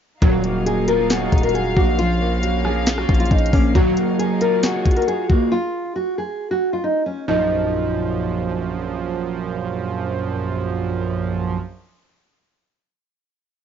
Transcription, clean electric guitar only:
0.22 F#3
0.44 A#3
0.88 F4
1.10 F#4
1.77 A#3
1.99 F3
2.21 A#3
2.65 F4
2.87 F5
3.53 A#3
3.75 F#3
3.97 A#3
4.41 F4
4.63 F#4
5.30 A#3

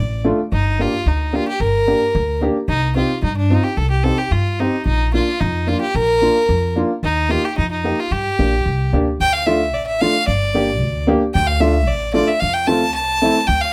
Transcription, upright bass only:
Already playing: A1
0.52 G1
1.06 D2
1.60 G1
2.15 D2
2.68 C2
3.23 G2
3.77 C2
4.31 G2
4.86 A#1
5.41 F2
5.95 A#1
6.49 F2
7.03 D#2
7.58 F2
8.11 G2
8.39 A#1
8.66 C2
8.93 D2
9.20 D2
9.74 A1
10.28 G1
10.81 D2
11.35 D2
11.89 A1
12.42 F2
12.95 C2
13.48 D2

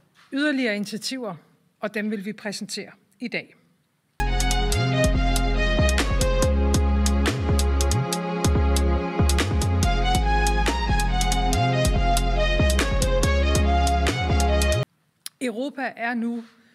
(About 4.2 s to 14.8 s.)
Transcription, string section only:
Already playing: F3 G#3 C4 G#4
6.42 C#4
9.83 C4
13.23 F3 G#3 C#4 G#4

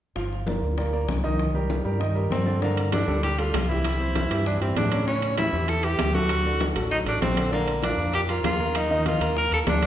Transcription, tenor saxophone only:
2.31 C4
2.63 A#3
2.93 D4
3.24 G4
3.38 F4
3.69 E4
4.47 D4
4.62 C4
4.77 D4
5.07 C#4
5.38 E4
5.69 A4
5.84 G4
6.14 F#4
6.91 D#4
7.08 D4
7.22 C4
7.53 A#3
7.84 D4
8.15 G4
8.29 F4
8.45 F4
8.77 D#4
9.07 F4
9.38 A#4
9.53 A4
9.69 D4

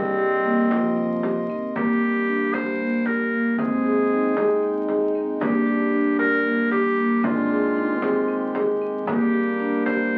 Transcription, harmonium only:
Already playing: A#4 D#5 C6
1.75 G3 D4 A#4
3.59 G#3 D#4 G5
5.40 G3 D4 A#4
7.23 D#3 G#3 G4
9.06 G3 D4 A#4

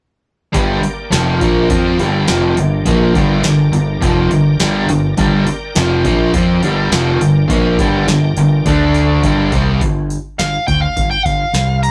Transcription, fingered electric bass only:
0.54 G1
0.83 muted fingered electric bass stroke
1.12 F1
1.41 A#1
1.70 F2
2.00 G1
2.29 F1
2.58 G1
2.86 A#1
3.15 G1
3.45 G1
3.74 G1
4.02 F1
4.32 G1
4.60 G1
4.89 G1
5.18 G1
5.48 muted fingered electric bass stroke
5.77 F1
6.05 A#1
6.34 F2
6.63 G1
6.92 F1
7.21 G1
7.49 A#1
7.79 G1
8.08 G1
8.37 G1
8.66 D2
9.24 G1
9.52 C2
9.81 G1
10.39 G1
10.68 D2
10.97 G1
11.25 G1
11.53 C2

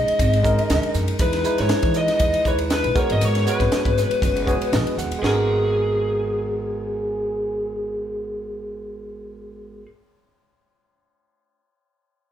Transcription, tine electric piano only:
Already playing: G#3 C#4 D#4 G#4
0.43 G#3 C#4 D#4 A#4
1.19 G#3 D#4 E4 B4
1.44 G#3 D#4 E4 B4
2.46 G#3 D#4 E4 B4
2.95 G#3 B3 F#4 A#4
3.45 G#3 B3 F#4 C#5
4.46 G#3 B3 F#4 G#4 C#5
4.73 D#5
4.98 F#5
5.19 G#3 B3
5.24 F#4 A#4

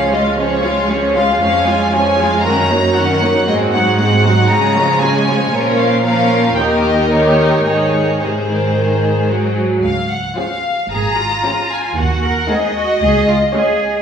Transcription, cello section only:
Already playing: C#2
1.41 F2
2.45 F#2
3.47 G#2
4.50 C#3
5.54 A#2
6.57 D#2
7.65 G#2
10.91 G#4
11.18 F4
11.97 F#4
12.23 A#4
12.49 G#4
12.75 F#4
13.02 G#4
13.28 F4
13.53 G#4

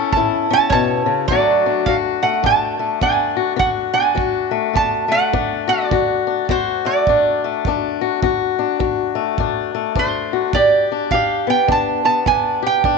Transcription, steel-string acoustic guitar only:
Already playing: E3 C#4 E4 A4
0.17 A2 E4
0.50 C#4
0.72 B2
1.06 C#3
1.30 D3 F#3 A3 D4 F#4
1.66 D4
1.88 F#3 F#4
2.23 A3
2.43 A2 D4
2.79 A3
3.01 F#3 D4
3.37 F#4
3.56 D3 F#4
3.94 D4
4.15 F#3 F#4
4.51 A3
4.73 A2 D4
5.08 A3
5.33 F#3 D4
5.68 F#4
5.91 D3 F#4
6.27 D4
6.49 F#3 F#4
6.85 A3
7.08 A2 D4
7.44 A3
7.67 F#3 D4
8.01 F#4
8.23 D3 F#4
8.59 D4
8.79 F#3 F#4
9.15 A3
9.39 A2 D4
9.75 A3
9.96 F#3 D4
10.33 F#4
10.55 G2 G4
10.92 D4
11.13 G3 G4
11.47 B3
11.68 D3 D4
12.05 B3
12.26 G3 D4
12.63 G4
12.85 G2 D4

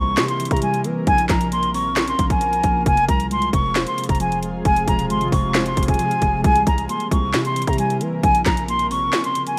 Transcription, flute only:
Already playing: C#6
0.28 C6
0.51 A#5
0.62 G#5
1.07 G#5
1.29 A#5
1.52 C6
1.74 C#6
2.08 C6
2.30 G#5
2.86 G#5
3.08 A#5
3.31 C6
3.53 C#6
3.87 C6
4.09 A#5
4.20 G#5
4.65 G#5
4.87 A#5
5.10 C6
5.32 C#6
5.66 C6
5.88 G#5
6.44 G#5
6.67 A#5
6.89 C6
7.12 C#6
7.45 C6
7.67 A#5
7.79 G#5
8.23 G#5
8.46 A#5
8.68 C6
8.90 C#6
9.24 C6
9.47 G#5

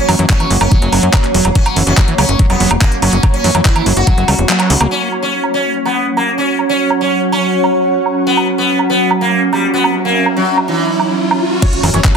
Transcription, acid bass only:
0.09 E3
0.19 E3
0.30 G3
0.40 E3
0.51 F#3
0.72 F#3
0.82 F#3
0.92 F#3
1.34 F#3
1.45 F#3
1.55 F#3
1.76 E3
1.87 E3
1.97 G3
2.08 E3
2.18 F#3
2.39 F#3
2.50 F#3
2.60 F#3
3.02 F#3
3.13 F#3
3.23 F#3
3.44 E3
3.55 E3
3.65 G3
3.76 E3
3.86 F#3
4.07 F#3
4.18 F#3
4.28 G3
4.49 F#3
4.70 F#4
4.81 A#3
11.62 F#3
11.83 E3
11.94 E3
12.04 G3

